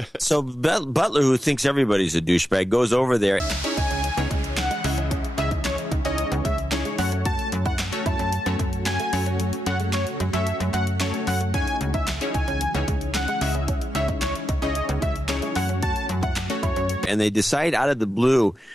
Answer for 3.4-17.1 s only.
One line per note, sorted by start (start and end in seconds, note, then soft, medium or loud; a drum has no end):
3.40 3.62 C#2 loud
3.40 17.06 C#3 medium
3.40 6.95 E3 medium
3.40 6.95 G#3 medium
3.40 6.95 C#4 medium
3.40 downlifter medium
3.50 muted clean electric guitar stroke soft
3.50 snare loud
3.50 clap medium
3.50 clap loud
3.50 closed hi-hat loud
3.64 4.06 C#4 medium
3.64 4.06 D#4 medium
3.64 4.06 E4 medium
3.64 4.06 G#4 medium
3.64 4.06 C#5 loud
3.64 closed hi-hat medium
3.77 3.87 C#2 medium
3.77 3.87 D#4 medium
3.77 4.28 G#5 medium
3.77 kick medium
3.77 closed hi-hat medium
3.91 4.10 C#2 medium
3.91 4.01 C#4 medium
3.91 closed hi-hat medium
4.04 muted clean electric guitar stroke soft
4.04 closed hi-hat loud
4.17 4.27 C#2 loud
4.17 4.28 B3 medium
4.17 4.70 C#4 medium
4.17 4.70 D#4 medium
4.17 4.70 E4 medium
4.17 4.70 G#4 medium
4.17 4.70 C#5 medium
4.17 closed hi-hat medium
4.31 4.70 C#2 medium
4.31 4.41 G#3 medium
4.31 kick loud
4.31 closed hi-hat medium
4.44 closed hi-hat medium
4.57 4.95 F#5 medium
4.57 snare medium
4.57 clap loud
4.57 clap medium
4.57 closed hi-hat medium
4.71 4.81 G#3 medium
4.71 closed hi-hat medium
4.84 5.23 C#2 loud
4.84 5.26 C#4 medium
4.84 5.27 E4 medium
4.84 5.27 G#4 medium
4.84 5.26 D#5 medium
4.84 5.27 E5 loud
4.84 muted clean electric guitar stroke soft
4.84 open hi-hat medium
4.98 5.08 C#4 medium
4.98 closed hi-hat medium
5.11 5.21 C#4 medium
5.11 kick loud
5.11 closed hi-hat medium
5.25 closed hi-hat medium
5.37 5.77 C#2 loud
5.37 5.90 C#4 medium
5.37 5.91 E4 medium
5.37 5.91 G#4 medium
5.37 5.90 D#5 medium
5.37 5.91 E5 medium
5.37 5.49 E5 medium
5.37 muted clean electric guitar stroke soft
5.37 closed hi-hat medium
5.51 5.62 D#4 medium
5.51 kick loud
5.51 closed hi-hat medium
5.65 5.76 C#5 medium
5.65 muted clean electric guitar stroke soft
5.65 snare medium
5.65 clap medium
5.65 clap loud
5.65 closed hi-hat medium
5.78 closed hi-hat medium
5.91 6.01 C#2 medium
5.91 6.02 D#4 medium
5.91 kick medium
5.91 closed hi-hat medium
6.05 6.24 C#2 medium
6.05 6.57 C#4 medium
6.05 6.15 C#4 medium
6.05 6.57 D#4 medium
6.05 6.58 E4 medium
6.05 6.58 G#4 medium
6.05 6.58 C#5 loud
6.05 6.28 D#5 medium
6.05 closed hi-hat medium
6.18 muted clean electric guitar stroke soft
6.18 closed hi-hat loud
6.32 6.41 C#2 loud
6.32 6.42 B3 medium
6.32 closed hi-hat medium
6.45 6.84 C#2 loud
6.45 6.55 G#3 medium
6.45 6.56 E5 medium
6.45 kick loud
6.45 closed hi-hat medium
6.58 closed hi-hat medium
6.72 6.97 C#4 loud
6.72 6.99 D#4 medium
6.72 6.99 E4 medium
6.72 6.99 G#4 medium
6.72 6.98 C#5 loud
6.72 snare loud
6.72 clap loud
6.72 clap medium
6.72 closed hi-hat medium
6.85 6.96 G#3 medium
6.85 closed hi-hat medium
6.98 7.37 F#2 loud
6.98 11.50 F#3 medium
6.98 7.74 A3 medium
6.98 11.50 A3 medium
6.98 7.74 C#4 medium
6.98 7.74 F#4 medium
6.98 11.50 F#4 medium
6.98 7.74 A4 medium
6.98 7.74 C#5 medium
6.98 7.10 F#5 medium
6.98 muted clean electric guitar stroke medium
6.98 open hi-hat medium
7.12 7.22 C#4 medium
7.12 closed hi-hat medium
7.25 7.36 F#4 medium
7.25 7.48 A5 loud
7.25 kick loud
7.25 closed hi-hat medium
7.39 closed hi-hat medium
7.52 7.91 F#2 loud
7.52 muted clean electric guitar stroke soft
7.52 closed hi-hat medium
7.66 7.76 E4 medium
7.66 7.77 F#5 medium
7.66 kick loud
7.66 closed hi-hat medium
7.79 muted clean electric guitar stroke soft
7.79 snare medium
7.79 clap medium
7.79 clap loud
7.79 closed hi-hat medium
7.92 8.34 A3 medium
7.92 8.34 C#4 medium
7.92 8.35 F#4 medium
7.92 8.35 A4 medium
7.92 8.35 C#5 medium
7.92 closed hi-hat medium
8.06 8.16 F#2 medium
8.06 8.16 E4 medium
8.06 8.56 A5 medium
8.06 kick medium
8.06 closed hi-hat medium
8.19 8.39 F#2 medium
8.19 8.29 C#4 medium
8.19 closed hi-hat medium
8.33 muted clean electric guitar stroke medium
8.33 closed hi-hat medium
8.46 8.56 F#2 loud
8.46 8.99 A3 medium
8.46 8.56 B3 medium
8.46 8.99 C#4 medium
8.46 8.99 F#4 medium
8.46 8.99 A4 medium
8.46 8.99 C#5 medium
8.46 closed hi-hat medium
8.59 8.98 F#2 loud
8.59 8.70 A3 medium
8.59 kick loud
8.59 closed hi-hat medium
8.73 closed hi-hat medium
8.86 9.24 G#5 medium
8.86 snare loud
8.86 clap medium
8.86 clap loud
8.86 closed hi-hat medium
9.00 9.10 A3 medium
9.00 closed hi-hat medium
9.13 9.52 F#2 loud
9.13 9.55 A3 medium
9.13 9.55 C#4 medium
9.13 9.55 F#4 medium
9.13 9.55 A4 medium
9.13 9.55 C#5 medium
9.13 muted clean electric guitar stroke soft
9.13 open hi-hat medium
9.26 9.37 C#4 medium
9.26 closed hi-hat medium
9.40 9.50 F#3 medium
9.40 closed hi-hat loud
9.53 closed hi-hat medium
9.66 10.05 F#2 loud
9.66 10.19 A3 medium
9.66 10.19 C#4 medium
9.66 10.19 F#4 medium
9.66 10.19 A4 medium
9.66 10.19 C#5 medium
9.66 9.78 F#5 medium
9.66 muted clean electric guitar stroke soft
9.66 closed hi-hat medium
9.80 9.90 G#3 medium
9.80 closed hi-hat medium
9.93 10.05 C#5 medium
9.93 snare medium
9.93 clap medium
9.93 clap loud
9.93 closed hi-hat loud
10.07 closed hi-hat medium
10.20 10.30 F#2 medium
10.20 10.30 G#3 medium
10.20 closed hi-hat medium
10.33 10.53 F#2 medium
10.33 10.44 F#3 medium
10.33 10.86 A3 medium
10.33 10.86 C#4 medium
10.33 10.86 F#4 medium
10.33 10.86 A4 medium
10.33 10.86 C#5 loud
10.33 10.56 E5 medium
10.33 closed hi-hat medium
10.47 muted clean electric guitar stroke soft
10.47 closed hi-hat loud
10.60 10.70 F#2 loud
10.60 10.71 G#3 medium
10.60 closed hi-hat medium
10.73 11.12 F#2 medium
10.73 10.84 A3 medium
10.73 10.85 F#5 medium
10.73 clap medium
10.73 closed hi-hat medium
10.87 closed hi-hat medium
11.00 11.42 A3 loud
11.00 11.42 C#4 medium
11.00 11.43 F#4 medium
11.00 11.43 A4 medium
11.00 11.43 C#5 loud
11.00 snare loud
11.00 clap medium
11.00 clap loud
11.00 closed hi-hat medium
11.14 11.24 C#4 medium
11.14 closed hi-hat medium
11.27 11.66 F#2 loud
11.27 11.39 F#5 medium
11.27 muted clean electric guitar stroke soft
11.27 open hi-hat medium
11.41 11.51 A3 medium
11.41 closed hi-hat medium
11.54 15.52 E3 medium
11.54 13.66 G#3 medium
11.54 12.07 C#4 medium
11.54 15.52 C#4 loud
11.54 11.64 C#4 medium
11.54 12.07 D#4 medium
11.54 12.07 E4 medium
11.54 12.07 G#4 medium
11.54 12.07 C#5 medium
11.54 11.77 G#5 loud
11.54 kick loud
11.54 closed hi-hat medium
11.67 closed hi-hat medium
11.81 12.20 C#2 loud
11.81 muted clean electric guitar stroke soft
11.81 closed hi-hat medium
11.94 12.04 D#4 medium
11.94 12.06 E5 medium
11.94 kick loud
11.94 closed hi-hat medium
12.07 muted clean electric guitar stroke soft
12.07 snare medium
12.07 clap medium
12.07 clap loud
12.07 closed hi-hat medium
12.21 12.63 C#4 medium
12.21 12.63 D#4 medium
12.21 12.63 E4 medium
12.21 12.63 G#4 medium
12.21 12.63 C#5 medium
12.21 closed hi-hat medium
12.34 12.44 C#2 medium
12.34 12.45 D#4 medium
12.34 12.85 G#5 medium
12.34 kick medium
12.34 closed hi-hat medium
12.48 12.67 C#2 medium
12.48 12.58 C#4 medium
12.48 closed hi-hat medium
12.61 muted clean electric guitar stroke soft
12.61 closed hi-hat loud
12.74 12.84 C#2 loud
12.74 12.85 B3 medium
12.74 13.27 C#4 medium
12.74 13.27 D#4 medium
12.74 13.27 E4 medium
12.74 13.28 G#4 medium
12.74 13.28 C#5 medium
12.74 closed hi-hat medium
12.88 13.27 C#2 medium
12.88 12.98 G#3 medium
12.88 kick loud
12.88 closed hi-hat medium
13.01 closed hi-hat medium
13.14 13.52 F#5 medium
13.14 snare loud
13.14 clap loud
13.14 clap medium
13.14 closed hi-hat medium
13.28 13.38 G#3 medium
13.28 closed hi-hat medium
13.41 13.80 C#2 loud
13.41 13.84 C#4 medium
13.41 13.84 E4 medium
13.41 13.84 G#4 medium
13.41 13.84 D#5 medium
13.41 13.84 E5 medium
13.41 muted clean electric guitar stroke medium
13.41 open hi-hat medium
13.55 13.65 C#4 medium
13.55 closed hi-hat medium
13.68 17.06 F#3 medium
13.68 13.79 C#4 medium
13.68 kick loud
13.68 closed hi-hat loud
13.81 closed hi-hat medium
13.95 14.34 C#2 loud
13.95 14.48 C#4 medium
13.95 14.48 D#4 medium
13.95 14.48 E4 medium
13.95 14.48 G#4 medium
13.95 14.48 C#5 medium
13.95 14.06 E5 medium
13.95 muted clean electric guitar stroke soft
13.95 closed hi-hat medium
14.08 14.19 D#4 medium
14.08 kick loud
14.08 closed hi-hat medium
14.22 14.33 C#5 medium
14.22 muted clean electric guitar stroke soft
14.22 snare medium
14.22 clap loud
14.22 closed hi-hat loud
14.36 closed hi-hat medium
14.49 14.58 C#2 medium
14.49 14.59 D#4 medium
14.49 kick medium
14.49 closed hi-hat medium
14.62 14.82 C#2 medium
14.62 15.15 C#4 medium
14.62 14.72 C#4 medium
14.62 15.15 D#4 medium
14.62 15.15 E4 medium
14.62 15.15 G#4 medium
14.62 15.15 C#5 loud
14.62 14.85 D#5 medium
14.62 closed hi-hat medium
14.75 muted clean electric guitar stroke soft
14.75 closed hi-hat loud
14.89 14.99 C#2 loud
14.89 14.99 B3 medium
14.89 closed hi-hat medium
15.02 15.13 G#3 medium
15.02 15.14 E5 medium
15.02 kick loud
15.02 closed hi-hat medium
15.16 closed hi-hat medium
15.29 15.55 C#4 loud
15.29 15.56 D#4 medium
15.29 15.56 E4 medium
15.29 15.56 G#4 medium
15.29 15.55 C#5 loud
15.29 snare loud
15.29 clap loud
15.29 clap medium
15.29 closed hi-hat medium
15.42 15.53 G#3 medium
15.42 closed hi-hat medium
15.55 15.95 F#2 loud
15.55 17.06 A3 medium
15.55 16.31 A3 medium
15.55 16.31 C#4 medium
15.55 17.06 F#4 medium
15.55 16.31 F#4 medium
15.55 16.31 A4 medium
15.55 16.31 C#5 loud
15.55 15.67 F#5 medium
15.55 muted clean electric guitar stroke soft
15.55 open hi-hat medium
15.69 15.79 C#4 medium
15.69 closed hi-hat medium
15.82 15.93 F#4 medium
15.82 16.05 A5 loud
15.82 kick loud
15.82 closed hi-hat loud
15.96 closed hi-hat medium
16.09 16.48 F#2 loud
16.09 muted clean electric guitar stroke soft
16.09 closed hi-hat medium
16.23 16.33 E4 medium
16.23 16.34 F#5 medium
16.23 kick loud
16.23 closed hi-hat medium
16.36 muted clean electric guitar stroke soft
16.36 snare medium
16.36 clap medium
16.36 clap loud
16.36 closed hi-hat loud
16.50 16.92 A3 medium
16.50 16.92 C#4 medium
16.50 16.92 F#4 medium
16.50 16.92 A4 medium
16.50 16.92 C#5 loud
16.50 closed hi-hat medium
16.63 16.73 F#2 medium
16.63 16.73 E4 medium
16.63 17.06 C#5 medium
16.63 kick medium
16.63 closed hi-hat medium
16.76 16.96 F#2 medium
16.76 16.87 C#4 medium
16.76 closed hi-hat medium
16.89 muted clean electric guitar stroke soft
16.89 closed hi-hat loud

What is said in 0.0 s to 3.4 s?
So But- Butler, who thinks everybody's a douchebag, goes over there